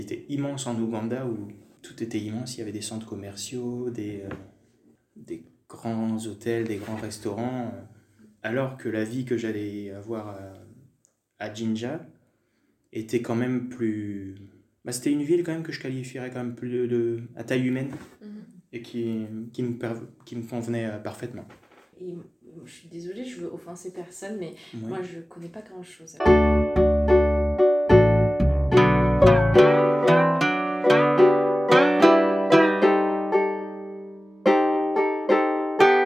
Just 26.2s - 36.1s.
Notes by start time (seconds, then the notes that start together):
Already playing: F#4 D5
26.25 D2 D4 F#4 A4
26.76 D2 D4 F#4
27.08 D4 F#4 A4
27.58 D4 F#4
27.89 A1 D4 F#4 A4
28.40 C#2
28.71 B1 D4 F#4 A4
28.77 D3 B3
29.22 A1 F#4 C#5
29.26 C#3 A3
29.54 D4 F#4 G4 B4
29.58 D3 A#3
29.76 B3
30.02 D4 F#4 B4
30.07 E3 C4
30.41 F#3 D4
30.84 D4 F#4 B4
30.90 D3 B3
31.18 D4 F#4 G4 B4
31.68 F#3 D4 F#4 B4
32.00 G3 D4 E4 F#4 G4 B4
32.50 G3 D#4 F#4 B4
32.82 D#4 G4 A4 C5
33.32 D#4 G4 A4
34.46 D#4 G4 A4 C5
34.96 D#4 G4 A4
35.29 D#4 G4 A4 C5
35.79 B3 D#4 G4 A4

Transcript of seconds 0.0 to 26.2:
était immense en Ouganda, où tout était immense, il y avait des centres commerciaux, des, euh, des grands hôtels, des grands restaurants, alors que la vie que j'allais avoir à, à Jinja, était quand même plus. Bah, c'était une ville quand même que je qualifierais quand même plus de, à taille humaine mhm. et qui, qui, me, qui me convenait euh, parfaitement. Et je suis désolée, je veux offenser personne, mais moi je connais pas grand chose à